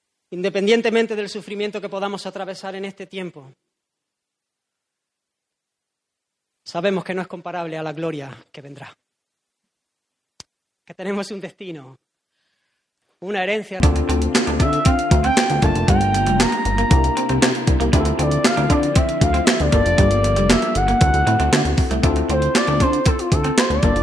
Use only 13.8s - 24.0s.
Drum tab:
HH |xxxxxxxxxxxxxxxx|xxxxxxxxxxxxxxxx|xxxxxxxxxxxxxxxx|xxxxxxxxxxxxxxox|
CP |----x-------x---|----x-------x---|----x-------x---|----x-------x---|
SD |----o-------o---|----o-------o---|----o-------o---|----o-------o---|
BD |o-----o-o-o---o-|o-------o-----o-|o-----o-o-o---o-|o-------o-----o-|

HH |xxxxxxxxxxxxxxxx|
CP |----x-------x---|
SD |----o-------o---|
BD |o-----o-o-o---o-|